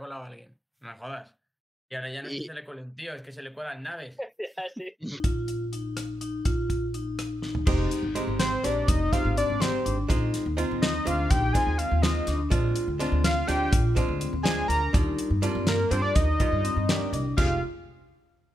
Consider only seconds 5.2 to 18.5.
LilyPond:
<<
  \new Staff \with { instrumentName = "Analog synth lead" } { \time 5/8 \key f \dorian \tempo 4 = 124 r2 r8 | r2 r8 | r4. c''8 d''8 | ees''8 f''8 d''8 c''8. r16 |
r4. ees''8 f''8 | g''8 aes''8 f''8 ees''8. r16 | r4. f''8 g''8 | r4. aes''8 bes''8 |
r4. bes'8 c''16 d''16 | ees''2 r8 | f''8 r2 | }
  \new Staff \with { instrumentName = "Vibraphone" } { \time 5/8 \key f \dorian f'4 ees'4 ees'8 | f'4 ees'4 ees'8 | ees'4 c'4 d'8 | ees'4 c'4 d'8 |
ees'4 c'4 d'8 | ees'4 c'4 d'8 | f'4 c'4 d'8 | f'4 c'4 d'8 |
ees'4 c'4 d'8 | ees'4 c'4 d'8 | f'8 r2 | }
  \new Staff \with { instrumentName = "Hollow-body jazz guitar" } { \time 5/8 \key f \dorian << { r2 r8 | r2 r8 | r2 r8 | r2 r8 |
r2 r8 | r2 r8 | r2 r8 | r2 r8 |
r2 r8 | r4. g''8 ees''8 | r2 r8 | } \\ { r2 r8 | r2 r8 | <aes c' ees' g'>8. r16 <aes c' ees' g'>8. r16 <aes c' ees' g'>8~ | <aes c' ees' g'>16 r16 <aes c' ees' g'>8. r16 <aes c' ees' g'>8. r16 |
<aes c' ees' f'>8. r16 <aes c' ees' f'>8. r16 <aes c' ees' f'>8~ | <aes c' ees' f'>16 r16 <aes c' ees' f'>8. r16 <aes c' ees' f'>8. r16 | <aes c' d' f'>8. r16 <aes c' d' f'>8. r16 <aes c' d' f'>8~ | <aes c' d' f'>16 r16 <aes c' d' f'>8. r16 <aes c' d' f'>8. r16 |
<g bes d' f'>8. r16 <g bes d' f'>8. r16 <g bes d' f'>8~ | <g bes d' f'>16 r16 <d g bes f'>8. r16 <g bes d' g'>8. r16 | <aes c' ees' g'>8 r2 | } >> }
  \new Staff \with { instrumentName = "Upright bass" } { \clef bass \time 5/8 \key f \dorian bes,,2~ bes,,8 | bes,,2~ bes,,8 | f,,8 r16 aes,,8 aes,,8. bes,,8 | f,,8 r16 aes,,8 aes,,8. aes,,8 |
bes,,8 r16 ees,8 ees,8. d,8 | bes,,8 r16 ees,8 ees,8. d,8 | bes,,8 r16 d,8 d,8. d,8 | bes,,8 r16 d,8 d,8. d,8 |
ees,8 r16 g,8 g,8. g,8 | ees,8 r16 g,8 g,8. c,8 | f,,8 r2 | }
  \new DrumStaff \with { instrumentName = "Drums" } \drummode { \time 5/8 <hh bd>8 hh8 hh8 <hh ss>8 hh8 | <hh bd>8 <hh bd>8 hh8 <hh ss>8 sn16 tomfh16 | <cymc bd>8 hh8 hh8 <hh sn>8 <hh sn>8 | <hh bd>8 <hh bd sn>8 hh8 <hh sn>8 hh8 |
<hh bd>8 <hh sn>8 hh8 <hh sn>8 hh8 | <hh bd>8 <hh bd sn>8 hh8 <hh sn>8 <hh sn>8 | <hh bd>8 hh8 <hh sn>8 <hh sn>8 <hh sn>8 | <hh bd>8 <hh bd>8 hh8 <hh sn>8 hh8 |
<hh bd>8 hh8 hh8 <hh sn>8 hh8 | <hh bd>8 <hh bd>8 hh8 <hh sn>8 hh8 | <cymc bd>4. r4 | }
>>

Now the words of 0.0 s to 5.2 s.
colado a alguien. No me jodas. Y ahora ya no es que se le cole un tío, es que se le cuelan naves. Ya, sí.